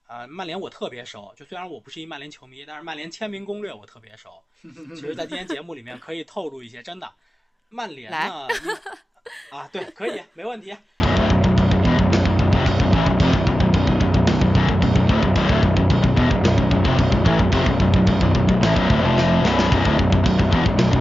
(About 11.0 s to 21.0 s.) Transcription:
11.04 picked electric bass B0, distorted electric guitar B1 F#2, kick, china
11.17 picked electric bass D1, distorted electric guitar D2 A2, kick
11.30 picked electric bass B0, distorted electric guitar B1 F#2, kick
11.43 picked electric bass B0, distorted electric guitar B1 F#2, kick
11.56 picked electric bass B0, distorted electric guitar B1 F#2, kick, china
11.70 picked electric bass B0, distorted electric guitar B1 F#2, kick
11.83 picked electric bass E1, distorted electric guitar E2 B2, kick
11.97 picked electric bass B0, distorted electric guitar B1 F#2, kick
12.09 picked electric bass B0, distorted electric guitar B1 F#2, china
12.13 snare
12.24 picked electric bass B0, distorted electric guitar B1 F#2, kick
12.37 picked electric bass B0, distorted electric guitar B1 F#2, kick
12.51 picked electric bass F1, distorted electric guitar F2 C3, kick
12.65 picked electric bass B0, distorted electric guitar B1 F#2, kick, china
12.79 picked electric bass B0, distorted electric guitar B1 F#2, kick
12.91 picked electric bass A1, distorted electric guitar A2 E3, kick
13.06 picked electric bass B0, distorted electric guitar B1 F#2, kick
13.19 picked electric bass F1, distorted electric guitar F2 C3, kick, china
13.33 picked electric bass B0, distorted electric guitar B1 F#2, kick
13.46 picked electric bass B0, distorted electric guitar B1 F#2, kick
13.60 picked electric bass B0, distorted electric guitar B1 F#2, kick
13.73 picked electric bass B0, distorted electric guitar B1 F#2, kick, china
13.87 picked electric bass B0, distorted electric guitar B1 F#2, kick
14.00 picked electric bass B0, distorted electric guitar B1 F#2, kick
14.13 picked electric bass B0, distorted electric guitar B1 F#2, kick
14.27 picked electric bass B0, distorted electric guitar B1 F#2, snare, china
14.40 picked electric bass B0, distorted electric guitar B1 F#2, kick
14.54 picked electric bass B0, distorted electric guitar B1 F#2, kick
14.67 picked electric bass B0, distorted electric guitar B1 F#2, kick
14.80 picked electric bass B0, distorted electric guitar B1 F#2, kick, china
14.92 picked electric bass B0, distorted electric guitar B1 F#2, kick
15.06 picked electric bass D1, distorted electric guitar D2 A2, kick
15.22 picked electric bass B0, distorted electric guitar B1 F#2, kick
15.35 picked electric bass B0, distorted electric guitar B1 F#2, kick, china
15.49 picked electric bass D1, distorted electric guitar D2 A2, kick
15.62 picked electric bass B0, distorted electric guitar B1 F#2, kick
15.76 picked electric bass B0, distorted electric guitar B1 F#2, kick
15.90 picked electric bass B0, distorted electric guitar B1 F#2, kick, china
16.03 picked electric bass B0, distorted electric guitar B1 F#2, kick
16.17 picked electric bass E1, distorted electric guitar E2 B2, kick
16.30 picked electric bass B0, distorted electric guitar B1 F#2, kick
16.43 picked electric bass B0, distorted electric guitar B1 F#2, snare, china
16.57 picked electric bass B0, distorted electric guitar B1 F#2, kick
16.71 picked electric bass B0, distorted electric guitar B1 F#2, kick
16.84 picked electric bass F1, distorted electric guitar F2 C3, kick
16.98 picked electric bass B0, distorted electric guitar B1 F#2, kick, china
17.11 picked electric bass B0, distorted electric guitar B1 F#2, kick
17.25 picked electric bass A1, distorted electric guitar A2 E3, kick
17.38 picked electric bass B0, distorted electric guitar B1 F#2, kick
17.52 picked electric bass F1, distorted electric guitar F2 C3, kick, china
17.66 picked electric bass B0, distorted electric guitar B1 F#2, kick
17.80 picked electric bass B0, distorted electric guitar B1 F#2, kick
17.93 picked electric bass B0, distorted electric guitar B1 F#2, kick
18.07 picked electric bass B0, distorted electric guitar B1 F#2, kick, china
18.20 picked electric bass B0, distorted electric guitar B1 F#2, kick
18.35 picked electric bass B0, distorted electric guitar B1 F#2, kick
18.48 picked electric bass B0, distorted electric guitar B1 F#2, kick
18.61 picked electric bass A1, distorted electric guitar A2 E3, snare, china
18.75 picked electric bass B0, distorted electric guitar B1 F#2, kick
18.89 picked electric bass D1, distorted electric guitar D2 A2, kick
19.01 picked electric bass F1, distorted electric guitar F2 C3 F3
19.18 snare
19.42 picked electric bass B0, distorted electric guitar B1 F#2 B2, snare
19.59 snare
19.70 picked electric bass B0, distorted electric guitar B1 F#2, kick, china
19.83 picked electric bass D1, distorted electric guitar D2 A2, kick
19.97 picked electric bass B0, distorted electric guitar B1 F#2, kick
20.10 picked electric bass B0, distorted electric guitar B1 F#2, kick
20.25 picked electric bass B0, distorted electric guitar B1 F#2, kick, china
20.39 picked electric bass B0, distorted electric guitar B1 F#2, kick
20.52 picked electric bass E1, distorted electric guitar E2 B2, kick
20.65 picked electric bass B0, distorted electric guitar B1 F#2, kick
20.78 picked electric bass B0, distorted electric guitar B1 F#2, snare, china
20.93 picked electric bass B0, distorted electric guitar B1 F#2, kick

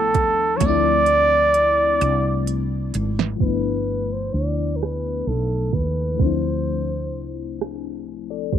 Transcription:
Already playing: fretless electric bass G1, fm electric piano F3 A3 B3 D4 E4, flugelhorn A4
0.14 fretless electric bass D#2, kick, closed hi-hat
0.57 fm electric piano F3 A3, flugelhorn C#5, closed hi-hat
0.61 fretless electric bass D2, fm electric piano C4, kick
0.65 fm electric piano D4 E4, flugelhorn D5
1.06 closed hi-hat
1.54 closed hi-hat
2.01 fretless electric bass C2, closed hi-hat
2.47 closed hi-hat
2.94 fretless electric bass G#1, closed hi-hat
3.19 snare
3.35 fm electric piano F3 A3
3.40 fretless electric bass G1, fm electric piano B3 D4, flugelhorn B4, kick, crash
3.46 fm electric piano E4
4.12 flugelhorn C5
4.34 fretless electric bass D2, flugelhorn D5
4.76 flugelhorn A#4, closed hi-hat
4.81 flugelhorn B4, cross-stick
5.27 fretless electric bass B1, flugelhorn A4
5.73 fretless electric bass D#2, flugelhorn B4, kick, closed hi-hat
6.14 fm electric piano E3 A3
6.19 fretless electric bass D2, fm electric piano F3 C4 D4, flugelhorn C5, kick, closed hi-hat
6.26 fm electric piano E4
7.13 fretless electric bass C2, closed hi-hat
7.59 cross-stick, closed hi-hat
8.06 closed hi-hat
8.30 fm electric piano A4 D5
8.53 fretless electric bass G#1, fm electric piano G4 C5, kick, closed hi-hat

